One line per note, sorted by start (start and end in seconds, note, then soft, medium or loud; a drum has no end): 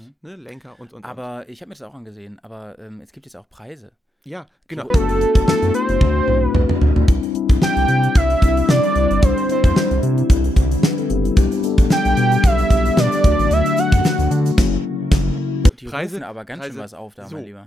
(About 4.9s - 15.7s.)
4.94 5.25 F#1 loud
4.94 5.34 A3 medium
4.94 5.34 B3 medium
4.94 5.34 D4 medium
4.94 5.34 F#4 medium
4.94 5.47 A4 loud
4.94 kick loud
4.94 closed hi-hat medium
5.09 closed hi-hat soft
5.21 closed hi-hat medium
5.35 5.44 F#1 medium
5.35 kick medium
5.35 closed hi-hat soft
5.47 5.53 F#2 soft
5.47 6.00 A3 medium
5.47 6.01 B3 medium
5.47 6.00 D4 medium
5.47 6.01 E4 medium
5.47 5.73 A4 medium
5.47 snare loud
5.62 5.71 F#2 medium
5.62 closed hi-hat soft
5.74 6.43 C5 loud
5.74 closed hi-hat medium
5.89 5.98 F#1 medium
5.89 closed hi-hat soft
6.01 6.21 D2 loud
6.01 6.23 A3 medium
6.01 6.23 C4 medium
6.01 6.23 D4 medium
6.01 6.24 F#4 medium
6.01 kick medium
6.01 high tom medium
6.27 6.48 B1 medium
6.27 6.86 A3 medium
6.27 6.86 C4 medium
6.27 6.87 D4 medium
6.27 6.87 E4 medium
6.27 mid tom medium
6.43 6.78 B4 loud
6.54 6.65 C2 medium
6.54 mid tom medium
6.69 mid tom medium
6.81 6.92 D2 medium
6.81 floor tom medium
6.96 7.05 D2 medium
6.96 floor tom medium
7.08 7.19 C2 loud
7.08 11.33 D3 medium
7.08 7.28 G3 medium
7.08 11.33 G3 medium
7.08 11.33 C4 medium
7.08 7.29 C4 medium
7.08 7.29 D4 medium
7.08 11.33 E4 medium
7.08 7.29 E4 medium
7.08 kick loud
7.08 closed hi-hat medium
7.23 closed hi-hat soft
7.34 8.13 G3 medium
7.34 8.13 C4 medium
7.34 8.13 D4 medium
7.34 8.13 E4 medium
7.34 closed hi-hat medium
7.49 7.59 B1 medium
7.49 kick medium
7.49 closed hi-hat soft
7.62 8.18 G5 loud
7.62 snare loud
7.76 7.86 C2 medium
7.76 closed hi-hat soft
7.88 8.09 C3 loud
7.88 closed hi-hat medium
8.03 closed hi-hat soft
8.15 8.36 C2 loud
8.15 8.70 E5 loud
8.15 kick medium
8.15 closed hi-hat medium
8.30 closed hi-hat soft
8.42 8.62 C2 medium
8.42 9.01 G3 medium
8.42 9.01 C4 medium
8.42 9.01 D4 medium
8.42 9.02 E4 medium
8.42 kick medium
8.42 closed hi-hat medium
8.57 closed hi-hat soft
8.69 8.80 C3 medium
8.69 9.26 D5 loud
8.69 snare loud
8.83 closed hi-hat soft
8.96 9.07 C2 medium
8.96 closed hi-hat medium
9.11 9.20 G1 medium
9.11 closed hi-hat soft
9.22 9.34 C2 loud
9.22 9.43 G3 medium
9.22 9.43 C4 medium
9.22 9.43 D4 medium
9.22 9.43 E4 medium
9.22 9.50 C5 medium
9.22 kick loud
9.22 closed hi-hat medium
9.38 closed hi-hat soft
9.49 10.27 G3 medium
9.49 10.28 C4 medium
9.49 10.28 D4 medium
9.49 10.28 E4 medium
9.49 10.00 C5 medium
9.49 closed hi-hat medium
9.64 9.73 E2 medium
9.64 kick medium
9.64 closed hi-hat soft
9.76 snare loud
9.91 10.00 C2 medium
9.91 closed hi-hat soft
10.03 10.23 C3 loud
10.03 closed hi-hat medium
10.18 closed hi-hat soft
10.30 10.50 C2 medium
10.30 kick medium
10.30 closed hi-hat medium
10.44 closed hi-hat soft
10.56 10.77 C2 medium
10.56 kick medium
10.56 closed hi-hat medium
10.71 closed hi-hat medium
10.83 10.98 D4 medium
10.83 10.97 B4 medium
10.83 snare loud
10.98 11.10 C4 medium
10.98 11.10 A4 medium
10.98 closed hi-hat soft
11.10 11.30 F#1 medium
11.10 11.25 B3 medium
11.10 11.24 G4 medium
11.10 closed hi-hat medium
11.25 11.36 G3 soft
11.25 11.50 E4 medium
11.25 closed hi-hat soft
11.37 11.48 B1 loud
11.37 14.55 D3 medium
11.37 11.57 G3 medium
11.37 13.23 G3 medium
11.37 11.57 B3 medium
11.37 13.23 B3 medium
11.37 11.57 D4 medium
11.37 13.23 G4 medium
11.37 11.58 G4 medium
11.37 kick loud
11.37 closed hi-hat medium
11.37 shaker medium
11.52 closed hi-hat soft
11.52 shaker soft
11.63 12.42 G3 medium
11.63 12.42 B3 medium
11.63 12.42 D4 medium
11.63 12.42 A4 medium
11.63 closed hi-hat medium
11.63 shaker medium
11.78 11.87 A1 medium
11.78 kick medium
11.78 closed hi-hat soft
11.78 shaker medium
11.90 12.47 G5 loud
11.90 snare loud
11.90 shaker medium
12.05 12.14 B1 medium
12.05 closed hi-hat soft
12.05 shaker soft
12.17 12.37 B2 loud
12.17 closed hi-hat medium
12.17 shaker medium
12.32 closed hi-hat soft
12.32 shaker medium
12.44 12.64 B1 loud
12.44 13.01 E5 loud
12.44 kick medium
12.44 closed hi-hat medium
12.44 shaker medium
12.58 closed hi-hat soft
12.58 shaker soft
12.70 12.91 B1 loud
12.70 13.24 G3 medium
12.70 13.24 B3 medium
12.70 13.24 D4 medium
12.70 13.25 G4 medium
12.70 kick medium
12.70 closed hi-hat medium
12.70 shaker medium
12.85 closed hi-hat soft
12.85 shaker soft
12.97 13.09 B2 medium
12.97 13.54 D5 medium
12.97 snare loud
12.97 shaker medium
13.12 closed hi-hat soft
13.12 shaker soft
13.24 13.35 D2 medium
13.24 13.68 F#3 medium
13.24 15.63 F#3 medium
13.24 13.68 A3 medium
13.24 14.57 A3 medium
13.24 13.69 D4 medium
13.24 14.57 F#4 medium
13.24 13.69 F#4 medium
13.24 kick loud
13.24 closed hi-hat medium
13.24 shaker soft
13.39 13.48 A1 medium
13.39 closed hi-hat soft
13.39 shaker soft
13.51 13.62 D2 loud
13.51 13.81 E5 loud
13.51 closed hi-hat medium
13.51 shaker medium
13.66 closed hi-hat soft
13.66 shaker soft
13.77 14.56 F#3 medium
13.77 14.56 A3 medium
13.77 14.56 D4 medium
13.77 14.56 F#4 medium
13.77 14.32 F#5 medium
13.77 closed hi-hat medium
13.77 shaker medium
13.92 14.01 F#2 medium
13.92 kick medium
13.92 closed hi-hat medium
13.92 shaker medium
14.05 snare loud
14.05 shaker medium
14.19 14.28 D2 loud
14.19 closed hi-hat soft
14.19 shaker soft
14.31 14.51 D3 loud
14.31 closed hi-hat medium
14.31 shaker medium
14.46 closed hi-hat soft
14.46 shaker medium
14.58 14.77 F#1 loud
14.58 15.64 C#3 medium
14.58 14.77 F#3 medium
14.58 14.77 A#3 medium
14.58 15.65 A#3 medium
14.58 14.77 C#4 medium
14.58 15.64 E4 medium
14.58 14.77 E4 medium
14.58 kick loud
14.58 snare loud
14.58 crash medium
15.11 15.30 F#1 loud
15.11 kick loud
15.11 snare loud
15.11 crash medium
15.64 15.69 B1 loud
15.64 15.69 F#3 medium
15.64 15.69 B3 medium
15.64 15.69 D#4 medium
15.64 15.69 F#4 medium
15.64 15.69 B4 loud
15.64 kick loud
15.64 crash medium
15.64 shaker medium